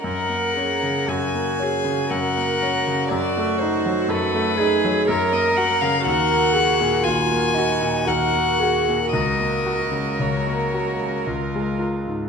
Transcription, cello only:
X:1
M:3/4
L:1/8
Q:1/4=59
K:F#
V:1 name="Cello"
A2 F G A2 | F2 =A G ^A2 | F2 E D F2 | A4- A z |]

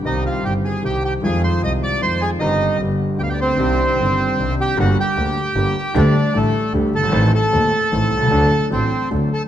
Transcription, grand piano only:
X:1
M:3/4
L:1/16
Q:1/4=152
K:Cm
V:1 name="Grand piano" clef=bass
[C,,C,E,G,CG]4 [G,,,G,,E,G,CG]4 [C,,C,E,G,CG]4 | [F,,E,F,A,CF]4 [C,,C,E,A,C]4 [F,,E,F,A,CF]4 | [G,,,G,,E,G,CG]4 [G,,,G,,D,G,=B,G]4 [D,,D,G,B,G]4 | [C,,C,E,CDG]4 [G,,,G,,E,CDG]4 [C,,C,E,CDG]4 |
[K:Gm] [G,,,G,,D,G,B,G]2 z2 [D,,D,G,B,G]2 z2 [G,,,G,,D,G,B,G]2 z2 | [D,,D,G,A,G]2 z2 [A,,,A,,D,G,A,G]2 z2 [D,,D,G,A,G]2 z/2 ^F,,,/2 G,,,/2 _A,,,/2 | [A,,,A,,E,A,CA]2 z2 [E,,,E,,E,A,CA]2 z2 [A,,,A,,E,A,CA]2 z/2 =B,,,/2 C,,/2 ^C,,/2 | [D,,D,^F,A,DA]2 z2 [A,,,A,,F,A,DA]2 z2 [D,,D,F,A,DA]2 z2 |]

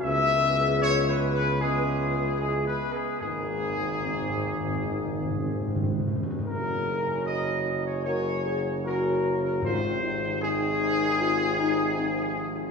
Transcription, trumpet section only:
X:1
M:4/4
L:1/16
Q:1/4=76
K:Abmix
V:1 name="Trumpet section"
=e4 (3d2 =B2 B2 ^G4 (3G2 B2 G2 | A12 z4 | B4 e3 d d4 B3 B | c4 A12 |]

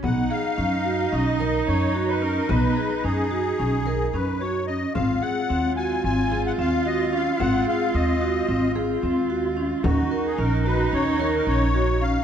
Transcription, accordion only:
X:1
M:9/8
L:1/16
Q:3/8=73
K:Cblyd
V:1 name="Accordion"
^f2 =f6 ^d4 ^c3 =B _B2 | =B4 ^G8 B2 ^c2 ^d2 | f2 g4 a2 a3 g f2 e2 f2 | g2 f2 e6 z8 |
G3 A B2 c2 d3 B d4 f2 |]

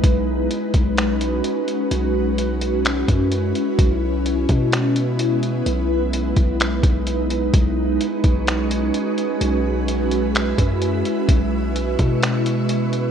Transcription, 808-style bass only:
X:1
M:4/4
L:1/8
Q:1/4=128
K:B
V:1 name="808-style bass" clef=bass
B,,,2 z B,,,3 z2 | B,,,4- B,,, F,,2 z | B,,,3 B,,4- B,, | B,,,3 B,,,2 B,,,3 |
B,,,2 z B,,,3 z2 | B,,,4- B,,, F,,2 z | B,,,3 B,,4- B,, |]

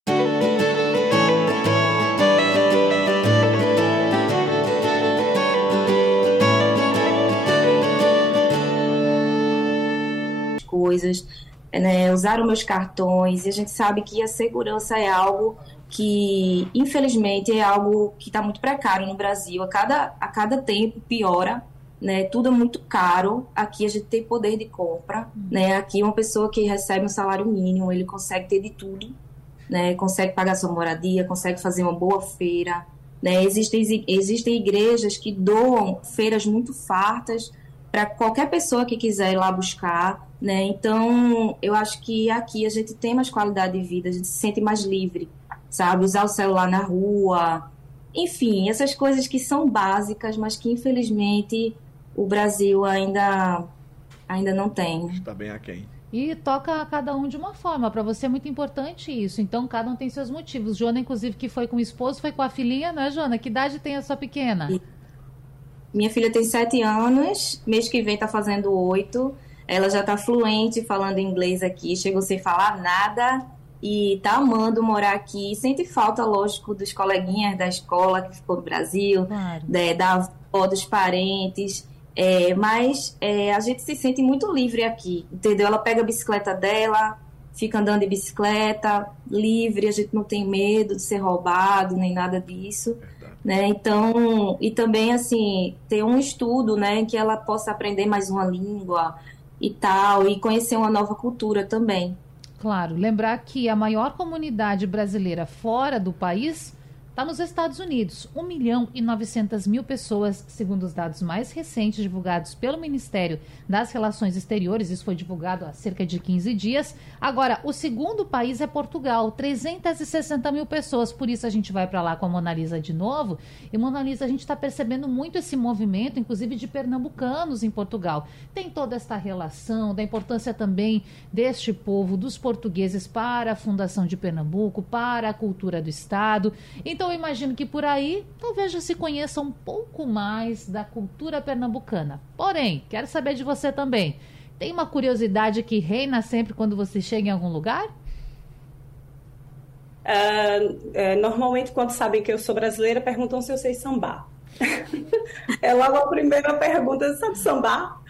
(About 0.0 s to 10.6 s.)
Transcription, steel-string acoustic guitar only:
X:1
M:6/8
L:1/8
Q:3/8=113
K:D
V:1 name="Steel-string acoustic guitar"
[D,A,DFA]2 [A,DFA] [D,A,DFA]2 [A,DFA] | [A,,E,A,CEA]2 [A,CEA] [A,,E,A,CEA]2 [A,CEA] | [G,DGB]2 [G,DGB] [G,DGB]2 [G,DGB] | [A,,D,A,DEA]2 [A,DEA] [A,,E,A,CEA]2 [A,CEA] |
[D,A,DFA]2 [A,DFA] [D,A,DFA]2 [A,DFA] | [G,DGB]2 [G,DGB] [G,DGB]2 [G,DGB] | [A,,E,A,CEA]2 [A,CEA] [A,,E,A,CEA]2 [A,CEA] | [D,A,DFA]2 [A,DFA] [D,A,DFA]2 [A,DFA] |
[D,A,DFA]6- | [D,A,DFA]6 |]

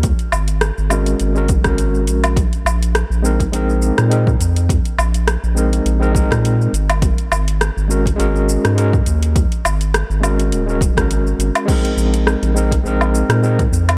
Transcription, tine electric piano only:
X:1
M:4/4
L:1/16
Q:"Swing 16ths" 1/4=103
K:Bbm
V:1 name="Tine electric piano"
z6 [A,DGB]3 [A,DGB] z [A,DGB]4- [A,DGB] | z6 [A,CEB] z [A,CEB]4 [A,CEB] z3 | z6 [A,CEB]3 [A,CEB] [A,CEB]4 z2 | z6 [A,DGB] z [A,DGB]4 [A,DGB] z3 |
z6 [A,DGB]3 [A,DGB] z [A,DGB]4- [A,DGB] | [A,CEB]6 [A,CEB] z [A,CEB]4 [A,CEB] z3 |]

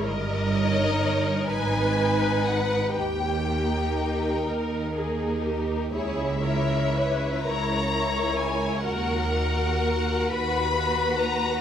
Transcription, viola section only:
X:1
M:6/8
L:1/8
Q:3/8=41
K:D#phr
V:1 name="Viola section"
A3 B3 | =G3 A ^G =G | G A B c3 | A3 B3 |]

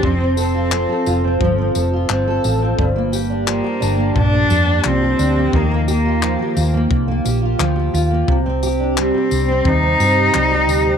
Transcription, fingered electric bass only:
X:1
M:4/4
L:1/16
Q:1/4=87
K:Eblyd
V:1 name="Fingered electric bass" clef=bass
F,,,4- F,,, z F,,,2 G,,,2 F,,,2 G,,,2 A,,,2 | G,,,4- G,,, z G,,,2 B,,,2 F,,2 C,,2 D,,2 | E,,4- E,, z E,,2 C,,2 B,,,2 D,,2 E,,2 | C,,4- C,, z C,,2 E,,2 G,,2 C,,2 D,,2 |]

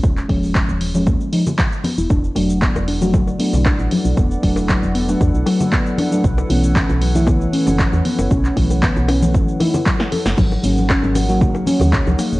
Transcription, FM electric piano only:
X:1
M:4/4
L:1/16
Q:"Swing 16ths" 1/4=116
K:Elyd
V:1 name="FM electric piano"
[^E,G,C]2 [E,G,C]4- [E,G,C] [E,G,C]3 [E,G,D] z4 z | z2 [F,=A,=D]4- [F,A,D] [F,A,F]3 [F,A,D]6- | [F,=A,=D]2 [F,A,D]4- [F,A,D] [F,A,D]3 [F,A,F]4- [F,A,F] [F,A,D] | z2 [E,=A,C]4- [E,A,C] [E,A,E]3 [E,A,C]6- |
[E,=A,C]2 [E,A,C]4- [E,A,C] [E,A,C]3 [E,A,D] z4 z | z2 [F,A,C]4- [F,A,C] [F,A,F]3 [F,A,C]6 |]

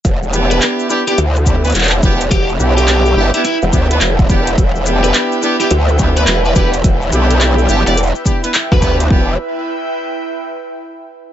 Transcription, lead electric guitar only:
X:1
M:4/4
L:1/16
Q:"Swing 16ths" 1/4=106
K:Em
V:1 name="Lead electric guitar"
z3 B z3 G z8 | G z2 G3 z E E z6 z | z3 B z3 G z3 B B B B z | z6 z d z4 z B B z |
z16 |]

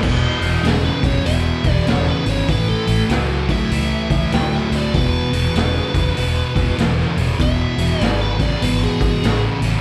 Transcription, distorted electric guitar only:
X:1
M:4/4
L:1/8
Q:"Swing" 1/4=98
K:Emix
V:1 name="Distorted electric guitar" clef=bass
[E,,B,,] [E,,B,,] [E,,C,] [E,,C,] [E,,B,,] [E,,B,,] [E,,C,] [E,,C,] | [A,,E,] [A,,E,] [A,,F,] [A,,F,] [A,,E,] [A,,E,] [A,,F,] [A,,F,] | [E,,B,,] [E,,B,,] [E,,C,] [E,,C,] [E,,B,,] [E,,B,,] [E,,C,] [E,,C,] | [E,,B,,] [E,,B,,] [E,,C,] [E,,C,] [E,,B,,] [E,,B,,] [E,,C,] [E,,C,] |]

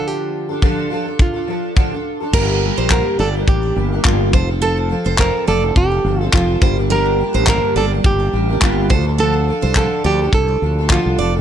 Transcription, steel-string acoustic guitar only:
X:1
M:4/4
L:1/16
Q:"Swing 16ths" 1/4=105
K:Gm
V:1 name="Steel-string acoustic guitar"
z16 | B z2 c2 z d z6 z c z | A z2 c2 z d z6 z c z | B z2 c2 z d z6 z c z |
A z2 c2 z d z6 z d z |]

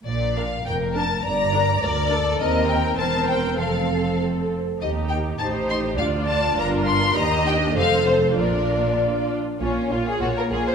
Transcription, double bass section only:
X:1
M:2/4
L:1/8
Q:1/4=101
K:Bb
V:1 name="Double bass section" clef=bass
B,,,2 F,,,2 | G,,,2 D,,2 | E,,2 =E,,,2 | F,,,3 z |
E,,2 A,,,2 | D,,2 G,,,2 | E,,2 F,,,2 | B,,,3 z |
[K:Bbm] B,,, B,,, B,,, B,,, |]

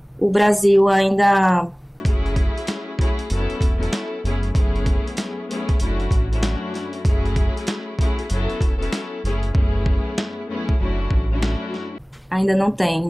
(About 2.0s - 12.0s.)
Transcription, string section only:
X:1
M:4/4
L:1/16
Q:"Swing 16ths" 1/4=96
K:F#m
V:1 name="String section"
[F,A,CEG]6 [F,A,CEG]2 [F,B,CEA]3 [F,B,CEA]3 [F,,A,B,CEG] z | [F,,A,B,CEG]6 [F,,A,B,CEG]2 [F,,A,CDEF]3 [F,,A,CDEF]4- [F,,A,CDEF] | [F,A,CEG]6 [F,A,CEG]2 [F,B,CEA]3 [F,B,CEA]3 [F,,A,B,CEG] z | [F,,A,B,CEG]6 [F,,A,B,CEG]2 [F,,A,CDEF]3 [F,,A,CDEF]4- [F,,A,CDEF] |]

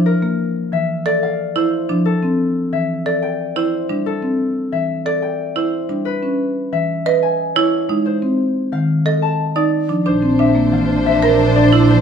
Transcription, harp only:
X:1
M:6/4
L:1/8
Q:1/4=180
K:Bblyd
V:1 name="Harp"
[Bcdefa]4 e2 d f2 c3 | A4 e2 d g2 c3 | A4 e2 d g2 c3 | =B4 e2 ^d ^g2 ^c3 |
c4 f2 _e a2 d3 | c2 e2 f2 e b2 d2 c |]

